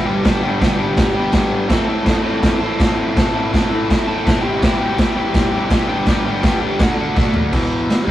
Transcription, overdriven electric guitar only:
0.06 G2 D3 G3 B3 D4 G4
0.24 G2 D3 G3 B3 D4 G4
0.43 G3 B3 D4 G4
0.59 G2 D3 G3 B3 D4 G4
0.77 G3 B3 D4 G4
1.14 G3 B3 D4 G4
1.32 G3 B3 D4 G4
1.68 A2 E3 C4 E4 A4
1.88 C4 E4 A4
2.04 A2 E3 C4 E4 A4
2.23 E4 A4
2.27 C4
2.60 C4 E4 A4
2.77 E3 C4 E4
2.81 A4
3.15 A2 E3 C4 E4 A4
3.34 C4 E4 A4
3.53 A2 E3 C4 E4 A4
3.72 C4 E4 A4
4.08 C4 E4 A4
4.25 E3 C4 E4 A4
4.42 E2 B2 E3 G3 E4 G4
4.61 E2 B2 E3 G3 E4 G4
4.80 E3 G3 E4 G4
4.99 E2 B2 E3 G3 E4 G4
5.16 E3 G3 E4 G4
5.52 E3 G3 E4 G4
5.71 E3 G3 E4 G4
5.88 G2 D3 G3 B3 D4 G4
6.05 G2 D3 G3 B3 D4 G4
6.26 G3 B3 D4 G4
6.43 G2 D3 G3 B3 D4 G4
6.60 G3 B3 D4 G4
6.79 D3 A3 D4 F#4
6.97 A3 D4 F#4
7.15 D3 A3 D4 F#4
7.52 E2 B2 E3
8.07 D3

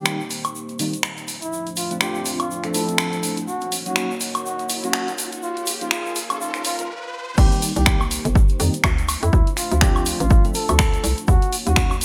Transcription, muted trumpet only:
Already playing: G4
1.42 E4
1.77 F4
2.01 G4
2.40 F4
2.74 A4
3.48 F#4
3.86 F#4
4.45 F#4
4.84 F#4
5.43 F4
5.81 F4
5.92 F4
6.30 F4
6.40 F4
6.65 F4
7.38 G4
7.76 G4
9.23 E4
9.57 F4
9.82 G4
10.20 F4
10.55 A4
11.28 F#4
11.67 F#4

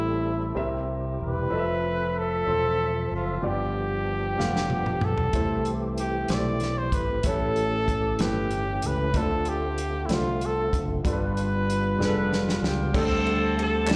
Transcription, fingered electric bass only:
Already playing: A1
0.56 C2
1.20 E1
1.52 F1
2.47 E1
3.12 F#1
3.43 G1
4.39 F1
5.02 B1
5.33 C2
6.29 B1
6.92 G#1
7.24 A1
8.20 G1
8.84 C#2
9.14 D2
10.09 C2
10.73 F#1
11.05 G1
11.99 F1
12.62 C#2
12.95 D2

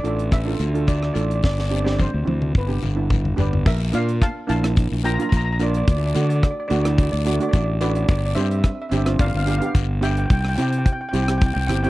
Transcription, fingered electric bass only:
0.04 A1
0.60 D2
1.16 A1
1.44 G1
2.14 D2
2.27 D2
2.55 G1
2.83 G1
3.39 G1
3.66 A#1
3.94 A#2
4.50 A#1
4.92 A#1
5.32 A#1
5.88 D2
6.16 D3
6.71 D2
7.13 D2
7.53 A1
8.09 G1
8.36 G2
8.92 G1
9.20 G1
9.34 G1
9.75 G1
10.30 C2
10.58 C3
11.13 C2
11.56 C2
11.68 G1

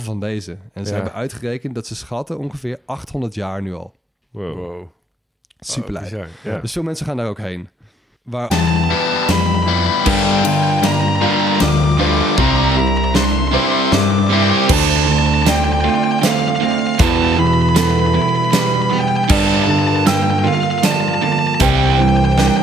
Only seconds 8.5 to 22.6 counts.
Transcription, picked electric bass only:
Already playing: E2
9.28 F2
10.07 G2
11.61 D2
12.38 C2
13.92 G2
14.70 D2
17.00 E2
19.30 G2
21.61 C2

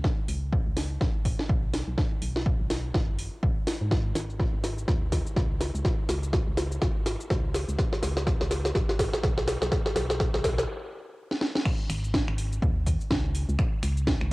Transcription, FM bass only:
0.28 C#2
0.67 C#2
1.01 G#1
1.49 B1
1.88 B1
2.22 B1
2.60 B1
2.94 F#1
3.43 B1
3.81 G#2
4.15 G#1
4.54 G#1
4.88 D#2
5.36 C#2
5.75 C#2
6.09 C#2
6.47 C#2
6.82 G#1
7.30 C#2
7.68 C#2
8.03 C#2
8.41 C#2
8.75 G#1
9.23 B1
9.62 B1
9.96 B1
10.34 B1
11.90 G#1
12.28 G#1
12.62 D#2
13.11 C#2
13.49 C#2
13.83 C#2
14.22 C#2

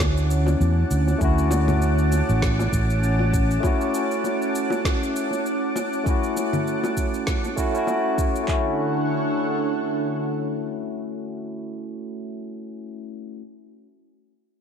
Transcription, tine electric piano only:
Already playing: A3 C#4 E4 F#4
1.18 A3 C#4
1.22 E4 F#4
3.60 A3 C#4
3.65 E4 F#4
6.04 A3 C#4
6.08 E4 F#4
7.56 A3 C#4 E4 F#4
7.72 A3 C#4
7.76 E4 F#4
8.44 A3 C#4
8.50 E4 F#4

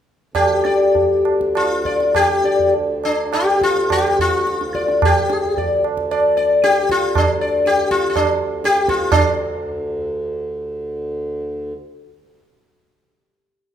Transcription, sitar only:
0.35 G4
0.66 D5
1.57 F4
1.86 D5
2.16 G4
2.45 D5
3.05 D4
3.33 G4
3.63 F4
3.92 G4
4.21 F4
4.75 D5
5.05 G4
5.58 D5
6.11 D5
6.37 D5
6.64 G4
6.91 F4
7.18 D4
7.41 D5
7.67 G4
7.91 F4
8.10 F4
8.16 D4
8.65 G4
8.89 F4
9.12 D4

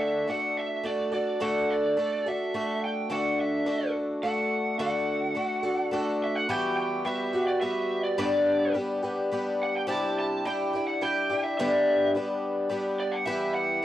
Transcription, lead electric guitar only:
0.00 E5
0.30 F#5
0.57 E5
0.86 D5
1.14 D5
1.42 F#5
1.70 D5
2.28 E5
2.84 G5
3.13 F#5
3.41 E5
4.23 F#5
4.80 F#5
6.24 E5
6.35 F#5
6.51 G5
6.77 G5
7.06 E5
7.47 D5
7.61 E5
8.04 D5
8.20 D5
9.63 F#5
9.77 G5
9.90 A5
10.19 A5
10.47 G5
10.87 F#5
11.03 G5
11.44 E5
11.58 E5
13.00 D5
13.12 F#5
13.26 E5
13.54 F#5

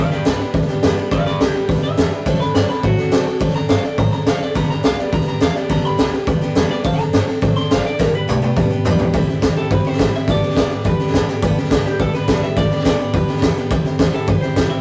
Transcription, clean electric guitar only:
Already playing: D5 F5
0.11 B4 D5
0.27 B4
1.12 D5 F5
1.26 B4 D5
1.41 G4
1.83 E5
2.40 B4
2.55 D5
2.69 B4
2.83 F#4
3.56 A#5
3.70 F5
3.84 D5
3.99 A#5
4.13 A#5
4.28 F5
4.43 D5
4.57 A#5
4.70 A#5
4.85 F5
5.00 D5
5.14 A#5
5.28 A#5
5.42 F5
5.56 D5
5.71 A#5
5.85 B5
6.71 D5
6.85 F5
6.99 A#5
7.57 C6
7.71 F5
7.86 D5
7.99 A#4
8.15 B4
9.57 A4
9.72 B4
9.87 C5
10.16 E5
10.31 D5
10.58 D5
10.87 B4
11.86 G4
12.00 A4
12.15 B4
12.43 E5
12.58 D5
12.86 D5
13.15 B4
14.14 A4
14.28 B4
14.41 C5
14.70 E5

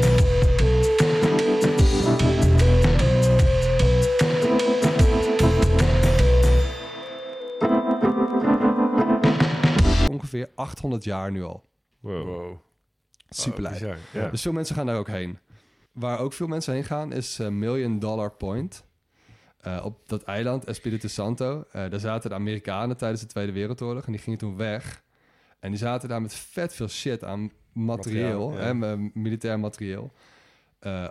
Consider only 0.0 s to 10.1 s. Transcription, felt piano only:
Already playing: G3 B3 D4 E4
1.22 G3 B3 D4 E4
1.62 G3 B3 D4 G4
1.99 B2 G3
2.04 D4 E4
4.42 A3 B3 C4 E4
4.81 A3 B3 C4 E4
5.36 A3
5.41 C4 E4
7.61 A3 B3 C4 E4
8.01 A3 B3 C4 G4
8.41 A3 B3 C4 D4
8.58 A3 B3 C4 D4
8.98 A3 B3 C4 E4
9.21 A3 B3 C4 E4
9.76 G3 B3
9.80 D4 E4

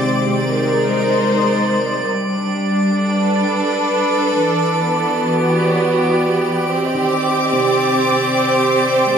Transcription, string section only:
Already playing: G#3 C4 G4 C5 D6
0.34 D#4
0.40 A#4
0.81 C5
2.05 G3
2.25 D4
2.92 A4
3.13 B4
4.41 E3
4.82 B3
5.15 F#4
5.46 G4
6.71 C4
7.04 D6
7.69 C5
9.07 G#3

